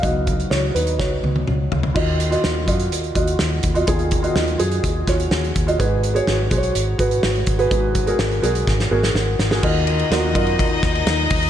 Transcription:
Already playing: felt piano F#3 B3 D#4 F#4 B4 D#5 F5 F#5
0.02 fingered electric bass C#2, felt piano F#3 B3 D#4 F#4 D#5, kick, closed hi-hat
0.27 kick, closed hi-hat
0.40 closed hi-hat
0.50 fingered electric bass C#2, felt piano F#4 C#5, snare
0.75 fingered electric bass D#2, felt piano D#4 B4, closed hi-hat
0.87 closed hi-hat
0.99 fingered electric bass C#2, felt piano F#4 C#5, kick, snare
1.23 fingered electric bass C#2, high tom
1.36 high tom
1.47 fingered electric bass C#2, mid tom
1.72 fingered electric bass C#2, floor tom
1.83 floor tom
1.94 fingered electric bass D#2, felt piano D#3 F4 F#4 D#5, kick, crash
2.20 closed hi-hat
2.31 felt piano F4 F#4 D#5, closed hi-hat
2.44 fingered electric bass D#2, snare
2.67 fingered electric bass F#2, felt piano F4 F#4 D#5, kick, closed hi-hat
2.80 closed hi-hat
2.92 fingered electric bass D#2, closed hi-hat
3.04 closed hi-hat
3.15 fingered electric bass D#2, felt piano F4 F#4 D#5, kick, closed hi-hat
3.27 closed hi-hat
3.39 fingered electric bass D#2, snare
3.63 fingered electric bass D#2, kick, closed hi-hat
3.74 felt piano F4 F#4 D#5, closed hi-hat
3.87 fingered electric bass D#2, felt piano D#3 F4 F#4 G#4, kick, closed hi-hat
3.99 closed hi-hat
4.11 kick, closed hi-hat
4.22 felt piano F4 F#4 D#5, closed hi-hat
4.36 fingered electric bass D#2, snare
4.48 closed hi-hat
4.58 fingered electric bass F#2, felt piano F4 F#4 G#4, closed hi-hat
4.71 closed hi-hat
4.84 fingered electric bass D#2, kick, closed hi-hat
5.07 fingered electric bass D#2, felt piano F4 F#4 C#5, kick, snare, closed hi-hat
5.20 closed hi-hat
5.31 fingered electric bass D#2, snare
5.44 closed hi-hat
5.56 fingered electric bass D#2, kick, closed hi-hat
5.67 felt piano F4 F#4 D#5, closed hi-hat
5.79 fingered electric bass G#1, felt piano G#2 F#4 G#4 B4, kick, closed hi-hat
6.03 closed hi-hat
6.14 felt piano F#4 G#4 C#5, closed hi-hat
6.27 fingered electric bass G#1, snare
6.50 fingered electric bass B1, felt piano F#4 G#4 C5, kick, closed hi-hat
6.57 felt piano C#5
6.63 closed hi-hat
6.75 fingered electric bass G#1, closed hi-hat
6.98 fingered electric bass G#1, felt piano F#4 G#4 B4, kick, closed hi-hat
7.11 closed hi-hat
7.23 fingered electric bass G#1, snare
7.35 closed hi-hat
7.47 fingered electric bass G#1, kick, closed hi-hat
7.58 felt piano F#4 G#4 B4, closed hi-hat
7.70 fingered electric bass G#1, felt piano G#2 F#4 G#4, kick, closed hi-hat
7.95 kick, closed hi-hat
8.06 felt piano F#4 G#4 A#4, closed hi-hat
8.19 fingered electric bass G#1, snare
8.31 closed hi-hat
8.42 fingered electric bass B1, felt piano F#4 G#4 A#4, closed hi-hat
8.55 closed hi-hat
8.67 fingered electric bass G#1, kick, snare
8.80 snare
8.91 fingered electric bass G#1, felt piano F#4 G#4 A#4
9.03 snare
9.14 fingered electric bass G#1, snare
9.39 fingered electric bass G#1, snare
9.51 felt piano F#4 G#4 A#4, snare
9.62 fingered electric bass D#2, felt piano D#3 F4 F#4 A#4 D#5, violin section D#4 D#5, kick, crash
9.87 ride
9.99 ride
10.11 fingered electric bass D#2, felt piano F4 F#4 A#4 D#5, snare, ride
10.34 fingered electric bass F#2, felt piano F4 F#4 A#4 D#5, kick, ride
10.47 ride
10.59 fingered electric bass D#2, kick, ride
10.83 fingered electric bass D#2, kick, snare, ride
10.95 ride
11.07 fingered electric bass D#2, snare, ride
11.30 fingered electric bass D#2, kick, open hi-hat, ride
11.43 ride

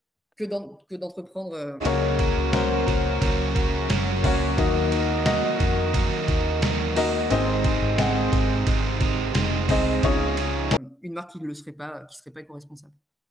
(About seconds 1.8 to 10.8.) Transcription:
1.84 fingered electric bass C#2, overdriven electric guitar C#3 F#3 C#4 F#4 A#4, string section C#3 A#3 F#4, grand piano C#3 A#3 C#4 F#4 A#4 C#5, ride
2.18 overdriven electric guitar C#4 F#4 A#4, kick, ride
2.37 fingered electric bass C#2
2.53 overdriven electric guitar F#3 C#4 F#4 A#4, grand piano A#3 C#4 F#4 A#4 C5, snare, ride
2.86 fingered electric bass C#2, overdriven electric guitar C#4 F#4 A#4, kick, ride
3.21 fingered electric bass C#2, overdriven electric guitar C#3 F#3 C#4 F#4 A#4, kick, ride
3.55 overdriven electric guitar C#4 F#4 A#4, kick, ride
3.89 fingered electric bass F#1, overdriven electric guitar F#3 C#4 F#4 A#4, snare, ride
4.23 fingered electric bass C#2, grand piano A#3 C#4 F#4 A#4 C#5, overdriven electric guitar C#4 F#4 A#4, kick, snare, open hi-hat, ride
4.57 fingered electric bass D#2, overdriven electric guitar D#3 F#3 D#4 F#4 A#4, string section D#3, grand piano D#3 A#3 D#4 F#4 A#4 D#5, kick, ride
4.91 overdriven electric guitar D#4 F#4 A#4, ride
5.25 overdriven electric guitar F#3 D#4 F#4 A#4, grand piano A#3 D#4 F#4 A#4 D#5, snare, ride
5.59 fingered electric bass F2, overdriven electric guitar D#4 F#4 A#4, kick, ride
5.93 overdriven electric guitar D#3 F#3 D#4 F#4 A#4, kick, ride
6.27 fingered electric bass D#2, overdriven electric guitar D#4 F#4 A#4, kick, ride
6.61 overdriven electric guitar F#3 D#4 F#4 A#4, snare, ride
6.96 grand piano A#3 D#4 F#4 A#4 D#5, overdriven electric guitar D#4 F#4 A#4, snare, open hi-hat, ride
7.30 fingered electric bass G#1, overdriven electric guitar G#2 D#3 G#3 C4 D#4 C5, grand piano G#2 C4 D#4 G#4 C5 D#5, string section C3 D#3 G#3 D#4, ride
7.64 overdriven electric guitar G#3 C4 D#4 C5, kick, ride
7.82 fingered electric bass G#1
7.98 overdriven electric guitar G#3 C4 D#4 C5, grand piano C4 D#4 G#4 C5 F#5, snare, ride
8.32 fingered electric bass G#1, overdriven electric guitar G#3 C4 D#4 C5, kick, ride
8.66 fingered electric bass G#1, overdriven electric guitar G#2 D#3 G#3 C4 D#4 C5, kick, ride
9.00 overdriven electric guitar G#3 C4 D#4 C5, kick, ride
9.34 fingered electric bass F1, overdriven electric guitar G#3 C4 D#4 C5, snare, ride
9.68 fingered electric bass C2, overdriven electric guitar G#3 C4 D#4 C5, grand piano C4 D#4 G#4 C5 D#5, kick, snare, open hi-hat, ride
10.03 fingered electric bass C#2, overdriven electric guitar C#3 G#3 D#4 F4 G#4, grand piano C#3 C#4 D#4 F4 G#4 C#5, string section F3 C#4 D#4, kick, ride
10.37 overdriven electric guitar D#4 F4 G#4, ride
10.71 overdriven electric guitar G#3 D#4 F4 G#4, grand piano C#4 D#4 F4 G#4 A#4, snare, ride

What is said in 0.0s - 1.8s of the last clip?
que d'entreprendre